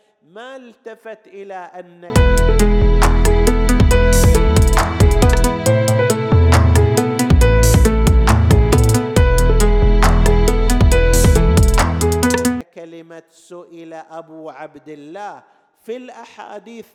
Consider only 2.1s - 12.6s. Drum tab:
HH |x-----------x-----------x-----------------------x-----------x-----------x-----------x-----------|x-----------o-----------x-----------x--x--x--x--x-----------x-----x-----x---x---x---x-----------|x-----------x-----------x-----------------------x-----------x-----------x-----------x-----------|x-----------o-----------x-----------x-----------x-----------x-----------x--x--x--x--x-----------|
CP |------------------------------------------------x-----------------------------------------------|------------------------------------------------x-----------------------------------------------|------------------------------------------------x-----------------------------------------------|------------------------------------------------x-----------------------------------------------|
SD |------------------------------------------------------------r-----------------------------------|------------------------------------------------------------------------------r-----------------|------------------------------------------------------------r-----------------------------------|------------------------------------------------------------r-----------------------------------|
BD |o-----------------------------------------------------------------------------------------o-----|------------------o-----------------o-----------------------o-----------o-----------------------|------------------------------------------------------------------------------------------o-----|------------------o-----------------o-----------------------o-----------o-----------------------|

HH |x-----------x-----------x-----------------------x-----------x-----------x-----------x-----------|x-----------o-----------x-----------x--x--x--x--x-----------x-----x-----x---x---x---x-----------|
CP |------------------------------------------------x-----------------------------------------------|------------------------------------------------x-----------------------------------------------|
SD |------------------------------------------------------------r-----------------------------------|------------------------------------------------------------------------------r-----------------|
BD |o-----------------------------------------------------------------------------------------o-----|------------------o-----------------o-----------------------------------------------------------|